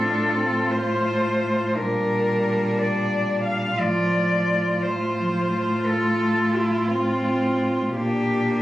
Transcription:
cello
Already playing: A2 F4 A4
0.01 D4
0.35 C4
0.70 A3 C5
1.74 A#2 G3 D4 A#4
2.79 D5
3.45 F5
3.78 A2 F3 F4 D5
4.83 A3 C5
5.18 F3
5.51 A3
5.86 A4
6.55 E4
6.89 C4 F4
7.92 A#2 A#3 D4 G4

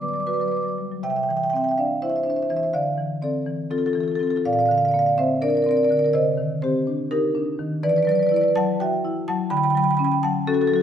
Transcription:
marimba
Already playing: D3
0.01 B4 D5 D6
0.08 D5 D6
0.14 F#3 D5 D6
0.20 D5 D6
0.27 F#4 B4 D5 D6
0.33 B4 D5 D6
0.40 F#3 B4 D5 D6
0.46 B4 D5 D6
0.52 B4 D5 D6
0.57 D6
0.61 F#3 D5 D6
0.68 D5 D6
0.78 G3
0.91 F#3
1.03 C3 E5 G5
1.10 E5 G5
1.16 E5 G5
1.23 E5 G5
1.29 E3 E5 G5
1.37 E5 G5
1.44 E5 G5
1.50 C4 E5 G5
1.56 E5 G5
1.62 E5 G5
1.69 E5 G5
1.78 D4 D5 F5
2.02 E4 C5 E5
2.09 C5 E5
2.16 C5 E5
2.23 D4 C5 E5
2.30 C5 E5
2.36 C5 E5
2.42 C5 E5
2.49 E3 C5 E5
2.56 C5 E5
2.63 C5 E5
2.73 D3 D5 F5
2.98 E3
3.22 C4 A4 D5
3.46 E3
3.71 C4 F4 A4
3.78 F4 A4
3.86 F4 A4
3.93 E3 F4 A4
4.00 F4 A4
4.08 F4 A4
4.16 F4 A4
4.20 C4 A4
4.27 F4 A4
4.36 F4 A4
4.45 A#2 D5 F5
4.53 D5 F5
4.59 D5 F5
4.66 D3 D5 F5
4.71 D5 F5
4.78 D5 F5
4.85 D5 F5
4.91 A#3 D5 F5
4.99 D5 F5
5.06 D5 F5
5.17 C4 C5 E5
5.42 D4 A#4 D5
5.48 A#4 D5
5.55 A#4 D5
5.62 A#4 D5
5.66 C4 A#4
5.71 D5
5.75 A#4 D5
5.83 A#4 D5
5.89 D3 A#4 D5
5.97 A#4 D5
6.04 A#4 D5
6.13 C3 C5 D#5
6.37 D#3
6.62 C4 G4 C5
6.87 D4
7.11 D#4 G4 A#4
7.35 D4
7.59 D#3
7.83 E3 B4 D5
7.89 B4 D5
7.96 B4 D5
8.03 B4 D5
8.07 F#3 D5
8.11 B4
8.15 B4 D5
8.23 B4 D5
8.29 E4 D5
8.34 B4 D5
8.41 B4 D5
8.48 B4
8.56 F#3 F#5 A5
8.80 F#4 E5 G5
9.05 E4
9.28 F#3 F#5 A5
9.50 D3 G5 B5
9.57 G5 B5
9.64 G5 B5
9.70 G5 B5
9.75 F#3 G5 B5
9.82 G5 B5
9.89 G5 B5
9.95 G5 B5
9.99 C#4 G5
10.04 G5 B5
10.12 G5 B5
10.23 F#3 F#5 A5
10.47 C#4 F#4 A4
10.54 F#4 A4
10.61 F#4 A4
10.67 F#3 F#4 A4
10.74 F#4 A4

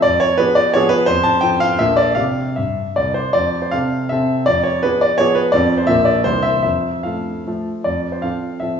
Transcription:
grand piano
0.02 F2 D5
0.20 C#5
0.38 F3 B3 G#4 B4
0.55 D5
0.74 F3 B3 G#4 C#5
0.89 B4
1.06 F2 C5
1.24 A5
1.41 F3 C4 A4 G5
1.60 F5
1.79 A#1 F3 A#3 A4 E5
1.97 D5
2.15 C3 C4 G4 F5
2.56 G2 E5
2.96 C2 D5
3.14 C5
3.33 F2 D5
3.62 C5
3.71 C3 C4 A4 F5
4.09 C3 C4 A4 E5
4.46 F2 D5
4.64 C#5
4.83 F3 B3 G#4 B4
5.01 D5
5.18 F3 B3 G#4 C#5
5.35 B4
5.52 F2 F3 C4 A4 D5
5.78 C5
5.87 A#1 F3 A#3 A#4 E5
6.05 D5
6.24 C2 E3 A#3 G4 C5
6.43 E5
6.63 F2 E5
7.03 F3 A3 A4 F5
7.47 F3 A3 A4
7.84 F2 D5
8.12 C5
8.22 F3 C4 A4 F5
8.60 F3 C4 A4 E5

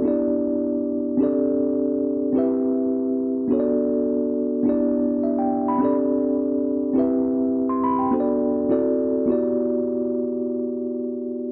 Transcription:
tine electric piano
0.02 B3 D4 E4 G4
0.08 D5
1.17 C4 D4 G4
1.22 A4 D5
2.33 C4 E4 G4
2.37 B4 E5
3.48 B3 D4 F#4
3.52 A4 C#5
3.60 D5
4.63 B3 D4 E4
4.68 G4 D5
5.23 E5
5.39 G5
5.68 B5
5.79 C4 D4 G4
5.83 A4 D5
6.94 C4 E4 G4
6.98 B4 E5
7.69 C6
7.84 B5
7.99 G5
8.11 B3 D4 F#4 A4 C5
8.20 D5
8.69 C4 E4 F#4 A4 D5
9.26 B3 E4 F#4
9.30 G4 D5

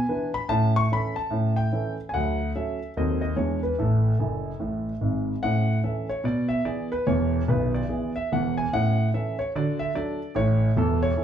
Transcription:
grand piano
Already playing: G#5
0.09 E3 D4 B4
0.34 B5
0.49 A2 C#4 A5
0.76 C#6
0.92 E3 C#4 A4 B5
1.16 A5
1.31 A2 C#4
1.56 G5
1.72 E3 C#4 A4
2.09 G#5
2.14 D2 F#3 F#5
2.56 F#3 C#4 A4 E5
2.97 D#2 F#3 C4 A4 D#5
3.21 D#5
3.36 E2 E3 G#3 D4 G#4 C#5
3.63 B4
3.78 A1 A2 A4
4.19 F#1 F#2
4.60 A1 A2
5.01 G#1 G#2
5.43 A2 C#4 F#5
5.83 E3 C#4 A4 E5
6.09 C#5
6.24 B2 D5
6.49 E5
6.65 E3 B3 G#4 D5
6.92 B4
7.07 E1 E2 C#5
7.48 B0 B1 B4
7.74 D5
7.89 E3 B3 G#4
8.16 E5
8.32 E1 E2 F#5
8.57 G#5
8.73 A2 C#4 F#5
9.14 E3 C#4 A4 E5
9.39 C#5
9.55 D3 F#4 D5
9.79 E5
9.95 F#3 D4 A4 D5
10.35 A1 A2 C#5
10.76 E1 E2 A4
11.03 C#5
11.17 E3 E4 A4

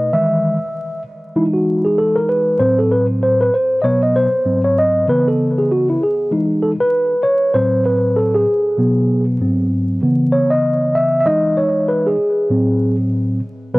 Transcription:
tine electric piano
Already playing: D#5
0.13 D#3 E3 G#3 E5
1.36 E3 G#3 D#4 E4
1.53 F#4
1.85 G#4
1.98 A4
2.16 A#4
2.29 B4
2.59 A2 F#3 C4 C5
2.78 A4
2.91 B4
3.23 C5
3.41 B4
3.54 C5
3.82 B2 F#3 B3 C#5 D#5
4.03 D#5
4.16 C5
4.45 G#2 F#3 C4
4.65 C#5
4.79 D#5
5.07 C#3 E3 B3 B4
5.28 A4
5.58 G#4
5.72 F#4
5.90 E4
6.04 G#4
6.31 E3 G#3 D#4
6.62 A4
6.80 B4
7.23 C#5
7.54 A2 F#3 C4 C5
7.86 B4
8.16 A4
8.34 G#4
8.78 B2 F#3 B3
9.40 G#2 F#3 C4
10.02 C#3 E3 B3
10.32 C#5
10.50 D#5
10.95 E5
11.20 E5
11.25 E3 G#3 D#4 D#5
11.57 C#5
11.88 B4
12.06 G#4
12.50 A2 F#3 C4
13.74 B2 F#3 B3 B4

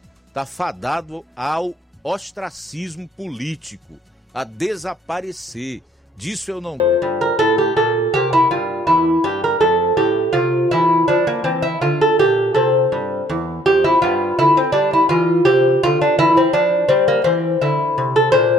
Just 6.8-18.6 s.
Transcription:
lute
Already playing: F2 A3 C5
7.02 G2
7.21 A#4
7.39 A2 A4
7.58 G4
7.77 A#2 A4
8.14 C3 A#3 G4
8.33 E4
8.51 G2 F4
8.87 E2 E4
9.24 G2 G4
9.44 A#4
9.61 F2 A3 A4
9.97 A2 G4
10.33 C3 F4
10.71 E3 E4
11.08 F3 D4
11.27 A#3
11.44 E3 C4
11.62 E4
11.81 D3 F4
12.01 A4
12.19 A#2 G4
12.54 C3 C4 A4
12.92 G2
13.30 E2
13.66 F2 G4
13.84 E4
14.02 G2 B3 F4
14.39 D3 E4
14.57 C4
14.72 G3 D4
14.93 E4
15.09 E3 F4
15.45 C3 C4 G4
15.83 D3 F4
16.01 D4
16.19 E3 E4
16.37 C4
16.53 F3 D4
16.89 G3 C4
17.08 A#3
17.24 E3 C4
17.62 D3 E4
17.98 C3
18.16 A4
18.32 A#2 D4 C5

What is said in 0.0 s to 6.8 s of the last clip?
Está fadado ao ostracismo político, a desaparecer. Disso eu não